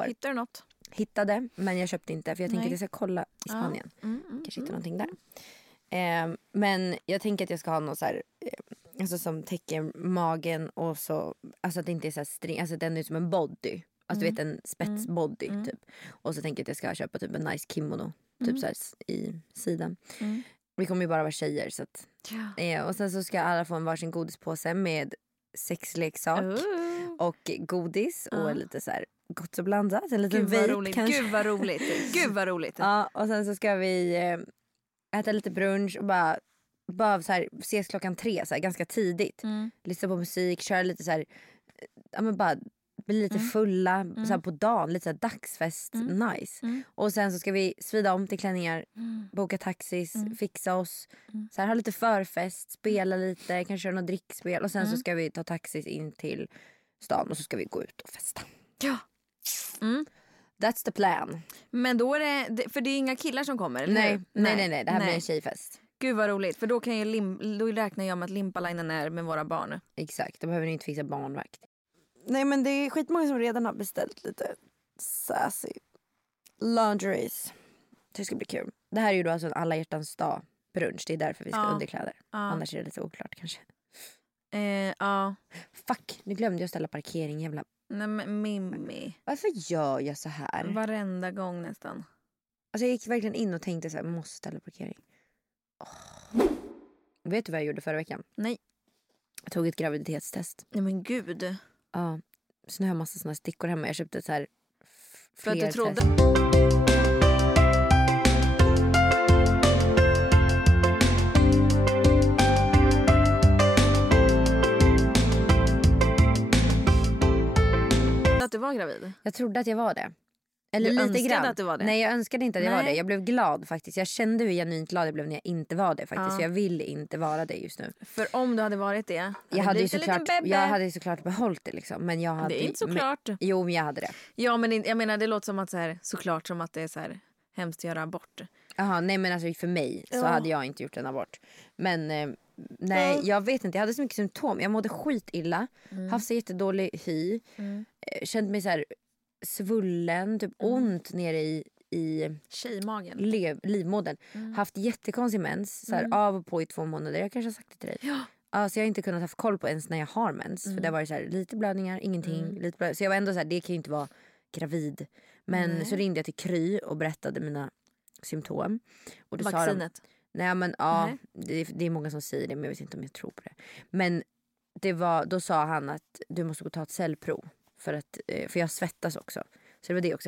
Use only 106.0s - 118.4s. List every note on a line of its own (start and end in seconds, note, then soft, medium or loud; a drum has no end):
106.00 106.15 D3 medium
106.00 106.14 D4 medium
106.00 108.56 G4 medium
106.00 106.15 A4 medium
106.00 muted clean electric guitar stroke soft
106.00 closed hi-hat medium
106.00 floor tom medium
106.18 106.43 C2 loud
106.18 108.57 C3 medium
106.18 107.18 C3 medium
106.18 106.50 C4 medium
106.18 111.32 C4 medium
106.18 106.51 E4 medium
106.18 108.57 E4 medium
106.18 106.51 G4 medium
106.18 106.51 C5 medium
106.18 muted clean electric guitar stroke soft
106.18 kick medium
106.18 closed hi-hat medium
106.35 106.51 E4 medium
106.35 106.52 G4 medium
106.35 106.52 C5 medium
106.35 closed hi-hat medium
106.52 106.78 C2 loud
106.52 107.82 C4 medium
106.52 106.69 E4 medium
106.52 107.82 E4 medium
106.52 107.82 G4 medium
106.52 106.69 G4 medium
106.52 107.83 C5 loud
106.52 106.69 C5 medium
106.52 kick medium
106.52 closed hi-hat medium
106.70 muted clean electric guitar stroke soft
106.70 closed hi-hat soft
106.87 107.12 C2 loud
106.87 107.02 C4 loud
106.87 107.02 E4 loud
106.87 107.02 G4 loud
106.87 107.23 C5 medium
106.87 snare loud
106.87 closed hi-hat medium
106.87 tambourine medium
107.04 muted clean electric guitar stroke medium
107.04 closed hi-hat medium
107.22 107.47 C2 loud
107.22 107.51 C4 loud
107.22 107.42 E4 medium
107.22 107.51 E4 loud
107.22 107.51 G4 loud
107.22 107.38 G4 medium
107.22 107.38 C5 loud
107.22 107.57 D5 medium
107.22 kick medium
107.22 closed hi-hat medium
107.39 muted clean electric guitar stroke soft
107.39 closed hi-hat medium
107.56 107.81 C2 loud
107.56 107.76 E4 medium
107.56 107.73 G4 medium
107.56 107.72 C5 loud
107.56 107.92 E5 loud
107.56 kick medium
107.56 closed hi-hat medium
107.73 muted clean electric guitar stroke soft
107.73 closed hi-hat soft
107.91 108.16 C3 loud
107.91 108.56 G5 loud
107.91 muted clean electric guitar stroke soft
107.91 kick medium
107.91 closed hi-hat medium
108.08 108.24 E4 medium
108.08 108.24 G4 medium
108.08 108.24 C5 medium
108.08 closed hi-hat medium
108.25 108.50 C2 loud
108.25 snare loud
108.25 closed hi-hat medium
108.25 tambourine medium
108.42 muted clean electric guitar stroke soft
108.42 closed hi-hat medium
108.59 109.09 F1 loud
108.59 111.33 A3 medium
108.59 109.24 C4 medium
108.59 108.80 F4 medium
108.59 109.24 F4 medium
108.59 111.33 F4 medium
108.59 108.66 G4 medium
108.59 108.76 A4 medium
108.59 108.75 C5 medium
108.59 109.25 C5 medium
108.59 kick loud
108.59 closed hi-hat medium
108.66 109.28 A4 medium
108.77 muted clean electric guitar stroke soft
108.77 closed hi-hat medium
108.94 109.59 F5 loud
108.94 muted clean electric guitar stroke soft
108.94 closed hi-hat medium
109.11 109.27 F4 medium
109.11 109.28 A4 medium
109.11 109.28 C5 medium
109.11 closed hi-hat soft
109.28 109.54 F1 loud
109.28 110.58 C4 medium
109.28 109.44 F4 medium
109.28 110.58 F4 medium
109.28 109.45 A4 medium
109.28 110.58 A4 medium
109.28 109.45 C5 medium
109.28 110.58 C5 medium
109.28 kick medium
109.28 closed hi-hat medium
109.46 muted clean electric guitar stroke soft
109.46 closed hi-hat soft
109.63 109.88 F1 loud
109.63 109.71 D5 loud
109.63 snare loud
109.63 closed hi-hat medium
109.63 tambourine medium
109.80 muted clean electric guitar stroke medium
109.80 closed hi-hat medium
109.97 110.22 F1 loud
109.97 110.18 F4 medium
109.97 110.14 A4 loud
109.97 111.31 C5 medium
109.97 110.13 C5 loud
109.97 kick medium
109.97 closed hi-hat medium
110.15 muted clean electric guitar stroke medium
110.15 closed hi-hat medium
110.32 110.57 F1 loud
110.32 110.52 F4 medium
110.32 110.49 A4 medium
110.32 110.48 C5 medium
110.32 kick medium
110.32 closed hi-hat medium
110.49 muted clean electric guitar stroke soft
110.49 closed hi-hat soft
110.66 110.92 F2 medium
110.66 muted clean electric guitar stroke soft
110.66 kick medium
110.66 closed hi-hat medium
110.83 111.00 F4 medium
110.83 111.00 A4 medium
110.83 110.99 C5 medium
110.83 closed hi-hat medium
111.01 111.26 F1 loud
111.01 snare loud
111.01 closed hi-hat medium
111.01 tambourine medium
111.18 muted clean electric guitar stroke soft
111.18 closed hi-hat medium
111.35 111.85 G1 loud
111.35 112.35 G2 medium
111.35 117.18 G3 medium
111.35 112.00 C4 loud
111.35 112.00 D4 medium
111.35 111.56 D4 medium
111.35 112.00 G4 medium
111.35 111.52 G4 medium
111.35 112.01 C5 loud
111.35 111.51 C5 loud
111.35 kick loud
111.35 closed hi-hat medium
111.53 muted clean electric guitar stroke soft
111.53 closed hi-hat medium
111.70 muted clean electric guitar stroke soft
111.70 closed hi-hat medium
111.87 112.03 D4 medium
111.87 112.04 G4 medium
111.87 112.04 C5 medium
111.87 closed hi-hat medium
112.04 112.30 G1 loud
112.04 113.34 C4 medium
112.04 112.20 D4 medium
112.04 113.34 D4 medium
112.04 112.21 G4 medium
112.04 113.34 G4 medium
112.04 113.34 C5 medium
112.04 112.20 C5 medium
112.04 kick medium
112.04 closed hi-hat medium
112.21 muted clean electric guitar stroke soft
112.21 closed hi-hat soft
112.38 112.64 G1 loud
112.38 112.54 C4 loud
112.38 112.54 D4 loud
112.38 112.54 G4 loud
112.38 113.10 G5 loud
112.38 snare loud
112.38 closed hi-hat medium
112.38 tambourine medium
112.56 muted clean electric guitar stroke medium
112.56 closed hi-hat medium
112.73 112.98 G1 loud
112.73 113.03 C4 loud
112.73 112.94 D4 medium
112.73 113.03 D4 loud
112.73 112.90 G4 medium
112.73 113.03 G4 loud
112.73 112.89 C5 medium
112.73 kick medium
112.73 closed hi-hat medium
112.90 muted clean electric guitar stroke medium
112.90 closed hi-hat medium
113.07 113.33 G1 loud
113.07 113.28 D4 medium
113.07 113.24 G4 medium
113.07 113.24 C5 medium
113.07 113.61 E5 loud
113.07 kick medium
113.07 closed hi-hat medium
113.25 muted clean electric guitar stroke medium
113.25 closed hi-hat soft
113.42 113.68 G2 loud
113.42 muted clean electric guitar stroke soft
113.42 kick medium
113.42 closed hi-hat medium
113.59 113.76 D4 medium
113.59 113.76 G4 medium
113.59 113.75 C5 medium
113.59 114.13 D5 loud
113.59 closed hi-hat medium
113.77 114.02 G1 loud
113.77 snare loud
113.77 closed hi-hat medium
113.77 tambourine medium
113.94 muted clean electric guitar stroke soft
113.94 closed hi-hat medium
114.11 114.61 A1 loud
114.11 115.11 A2 medium
114.11 117.19 A3 medium
114.11 114.76 C4 medium
114.11 114.32 E4 medium
114.11 114.76 E4 medium
114.11 114.28 G4 medium
114.11 114.76 G4 medium
114.11 114.77 A4 medium
114.11 116.14 C5 medium
114.11 114.27 C5 medium
114.11 kick loud
114.11 closed hi-hat medium
114.28 muted clean electric guitar stroke soft
114.28 closed hi-hat medium
114.46 muted clean electric guitar stroke soft
114.46 closed hi-hat medium
114.63 114.79 E4 medium
114.63 114.79 G4 medium
114.63 114.80 C5 medium
114.63 closed hi-hat soft
114.80 115.06 A1 medium
114.80 116.10 C4 medium
114.80 114.96 E4 medium
114.80 116.10 E4 medium
114.80 114.96 G4 medium
114.80 116.10 G4 medium
114.80 116.10 A4 medium
114.80 114.96 C5 medium
114.80 kick medium
114.80 closed hi-hat medium
114.97 muted clean electric guitar stroke medium
114.97 closed hi-hat soft
115.15 115.40 A1 loud
115.15 snare loud
115.15 closed hi-hat medium
115.15 tambourine medium
115.32 muted clean electric guitar stroke soft
115.32 closed hi-hat medium
115.49 115.74 A1 loud
115.49 115.70 E4 medium
115.49 115.66 G4 loud
115.49 115.65 C5 loud
115.49 kick medium
115.49 closed hi-hat medium
115.66 muted clean electric guitar stroke soft
115.66 closed hi-hat medium
115.84 116.09 A1 loud
115.84 muted clean electric guitar stroke soft
115.84 kick medium
115.84 closed hi-hat medium
116.01 116.17 E4 medium
116.01 116.18 G4 medium
116.01 116.18 C5 medium
116.01 closed hi-hat soft
116.18 116.43 A2 medium
116.18 116.34 E4 medium
116.18 116.34 G4 medium
116.18 116.34 C5 medium
116.18 kick medium
116.18 closed hi-hat medium
116.35 muted clean electric guitar stroke medium
116.35 closed hi-hat medium
116.53 116.78 A1 loud
116.53 snare loud
116.53 closed hi-hat medium
116.53 tambourine medium
116.70 muted clean electric guitar stroke soft
116.70 closed hi-hat medium
116.87 117.12 A1 loud
116.87 117.07 E4 medium
116.87 117.04 G4 medium
116.87 117.03 C5 medium
116.87 kick loud
116.87 open hi-hat medium
117.04 muted clean electric guitar stroke soft
117.04 closed hi-hat medium
117.21 117.47 A1 loud
117.21 118.21 A2 medium
117.21 118.40 G3 medium
117.21 118.40 C4 medium
117.21 117.42 E4 medium
117.21 118.40 E4 medium
117.21 118.40 G4 medium
117.21 117.38 G4 medium
117.21 118.40 A4 medium
117.21 117.38 C5 medium
117.21 kick medium
117.21 closed hi-hat medium
117.39 muted clean electric guitar stroke soft
117.56 117.81 A1 loud
117.56 118.27 A4 medium
117.56 muted clean electric guitar stroke soft
117.56 kick medium
117.56 closed hi-hat medium
117.73 117.90 E4 soft
117.73 117.89 G4 soft
117.73 117.89 C5 medium
117.91 118.16 A1 loud
117.91 snare loud
117.91 closed hi-hat medium
118.08 muted clean electric guitar stroke soft
118.25 118.40 A1 medium
118.25 118.40 E4 medium
118.25 118.40 G4 medium
118.25 118.40 C5 medium
118.25 kick medium
118.25 closed hi-hat medium